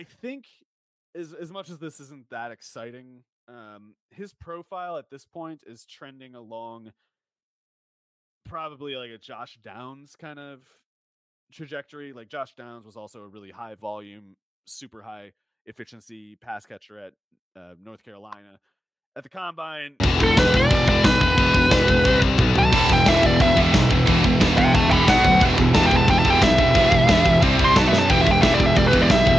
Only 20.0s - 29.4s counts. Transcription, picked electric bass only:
X:1
M:4/4
L:1/8
Q:1/4=179
K:Em
V:1 name="Picked electric bass" clef=bass
E,,, E,,, E,,, E,,, E,,, E,,, B,,, E,,, | E,,, E,,, E,,, E,,, C,,2 B,,, B,,, | E,,, E,,, E,,, E,,, E,,, E,,, B,,, E,,, | E,,, E,,, E,,, E,,, E,,,2 B,,, D,, |
E,,, E,,, E,,, E,,, E,,, E,,, B,,, E,,, | E,,, E,,, E,,, E,,, C,,2 B,,, F,, | E,,, E,,, E,,, E,,, E,,, E,,, B,,, E,,, |]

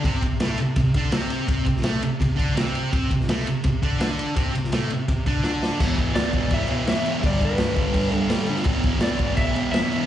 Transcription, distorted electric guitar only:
X:1
M:4/4
L:1/8
Q:1/4=167
K:Ador
V:1 name="Distorted electric guitar" clef=bass
[C,C] C, [A,,A,] C, C, [D,D] [C,C]2 | [C,C] C, [A,,A,] C, C, [D,D] [C,C]2 | [C,C] C, [A,,A,] C, C, [D,D] [D,D]2 | [C,C] C, [A,,A,] C, C, [D,D] [D,D]2 |
[E,,B,,E,] [B,,E,] [E,,B,,E,] [B,,E,] [E,,B,,E,] [E,,B,,E,] [E,,B,,E,] [B,,E,] | [G,,D,G,] [D,G,] [G,,D,G,] [D,G,] [G,,D,G,] [G,,D,G,] [G,,D,G,] [D,G,] | [E,,B,,E,] [B,,E,] [E,,B,,E,] [B,,E,] [E,,B,,E,] [E,,B,,E,] [E,,B,,E,] [B,,E,] |]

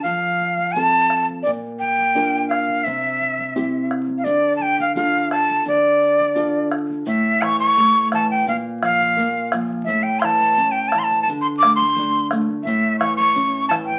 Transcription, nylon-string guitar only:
X:1
M:2/4
L:1/8
Q:1/4=86
K:Dm
V:1 name="Nylon-string guitar"
F,2 [CFA]2 | B,,2 [DFB]2 | C,2 [CEG]2 | D,2 [DFA]2 |
D,2 [DFA]2 | A,, E, A, E, | B,, F, B, F, | A,, E, ^C E, |
D, A, D A, | A,, E, ^C E, |]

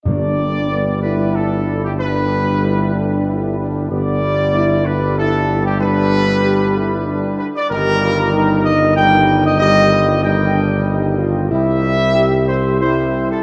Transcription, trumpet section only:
X:1
M:3/4
L:1/16
Q:1/4=94
K:G
V:1 name="Trumpet section"
d6 B2 A3 G | B8- B2 z2 | d6 B2 A3 G | B8- B2 B d |
_B6 _e2 g3 e | _e4 g6 z2 | e6 c2 c3 A |]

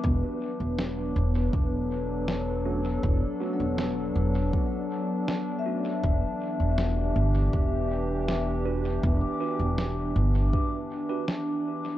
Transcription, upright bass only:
X:1
M:4/4
L:1/16
Q:1/4=80
K:Em
V:1 name="Upright bass" clef=bass
E,,, z2 E,,,3 E,,,2 E,,,8 | E,,, z2 E,,,3 E,,,2 z8 | E,,, z2 E,,,3 G,,,2 E,,,8 | E,,, z2 E,,,3 G,,,2 z8 |]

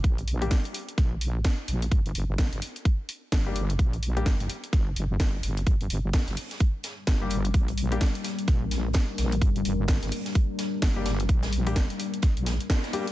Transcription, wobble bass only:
X:1
M:4/4
L:1/16
Q:"Swing 16ths" 1/4=128
K:Gm
V:1 name="Wobble bass" clef=bass
B,,,4 z4 B,,,4 z2 B,,,2 | G,,,2 G,,,3 G,,, z6 G,,,4 | B,,,4 G,,,2 z2 G,,,2 G,,,2 G,,,2 G,,,2 | G,,,2 G,,,3 G,,, z6 G,,,4 |
B,,,4 z4 B,,,4 z2 B,,,2 | G,,,2 G,,,3 G,,, z6 G,,,4 | B,,,4 F,,, z4 B,,,2 z4 z |]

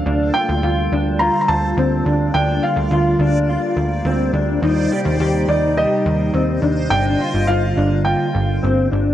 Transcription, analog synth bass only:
X:1
M:4/4
L:1/16
Q:1/4=105
K:Gm
V:1 name="Analog synth bass" clef=bass
D,,2 z D,, D,,2 D,,3 z D,,2 D,,2 D,,2 | D,,2 z D,, D,,2 D,,3 z D,,2 D,,2 D,,2 | E,,2 z E,, E,,2 E,,3 z E,,2 E,,2 E,,2 | G,,,2 z G,,, G,,,2 G,,,3 z G,,,2 G,,,2 G,,,2 |]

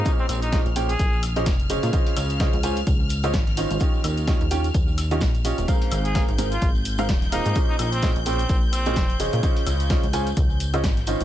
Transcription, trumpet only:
X:1
M:4/4
L:1/16
Q:"Swing 16ths" 1/4=128
K:Bbdor
V:1 name="Trumpet"
z C C E2 z2 A3 z6 | z16 | z16 | z3 A2 z2 F2 z4 z E2 |
z E E C2 z C3 z C4 z2 | z16 |]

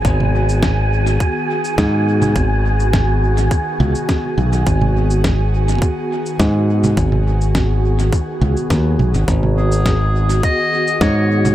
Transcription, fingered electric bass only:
X:1
M:4/4
L:1/16
Q:1/4=104
K:G#m
V:1 name="Fingered electric bass" clef=bass
G,,,8 z4 G,,4 | G,,,8 z2 C,, z3 B,,,2 | G,,,8 z4 G,,4 | G,,,8 z2 C,, z D,,2 B,,, G,,, |
G,,,8 z4 G,,4 |]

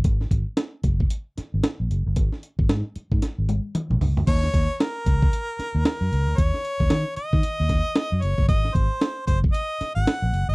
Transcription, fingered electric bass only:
X:1
M:4/4
L:1/16
Q:"Swing 16ths" 1/4=114
K:Ebdor
V:1 name="Fingered electric bass" clef=bass
A,,,2 A,,, z3 G,,,2 z3 A,,, z B,,, G,,, =G,,, | A,,, z2 A,,, A,, z2 A,, z A,,,2 z2 B,,, D,, =D,, | E,,2 E,, z3 D,,2 z3 E,, z G,, D,, =D,, | E,, z2 E,, E, z2 E, z E,,2 z2 G,, G,,, =G,,, |
A,,,2 A,,, z3 G,,,2 z3 A,,, z B,,, G,,, =G,,, |]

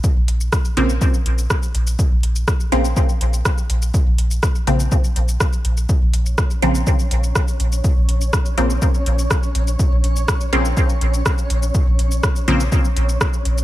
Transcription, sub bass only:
X:1
M:4/4
L:1/16
Q:1/4=123
K:Bbm
V:1 name="Sub bass" clef=bass
z B,,, B,,,2 z2 B,,,2 z2 B,,,2 z2 B,,,2 | z B,,, B,,,2 z2 B,,,2 z2 B,,,2 z2 B,,,2 | z B,,, B,,,2 z2 B,,,2 z2 B,,,2 z2 B,,,2 | z B,,, B,,,2 z2 B,,,2 z2 B,,,2 z2 B,,,2 |
z B,,, B,,,2 z2 B,,,2 z2 B,,,2 z2 B,,,2 | z B,,, B,,,2 z2 B,,,2 z2 B,,,2 z2 B,,,2 | z B,,, B,,,2 z2 B,,,2 z2 B,,,2 z2 B,,,2 |]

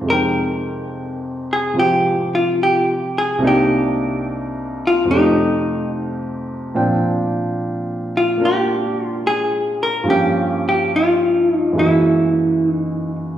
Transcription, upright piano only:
X:1
M:4/4
L:1/8
Q:"Swing" 1/4=72
K:Fm
V:1 name="Upright piano"
[F,,C,A,Eg]4 [C,F,CF]4 | [C,,C,B,=DE]4 [F,,C,=A,EG]4 | [B,,F,C=Dg]4 [B,DFB]4 | [G,,F,B,DG]4 [_G,,_F,A,B,_G]4 |]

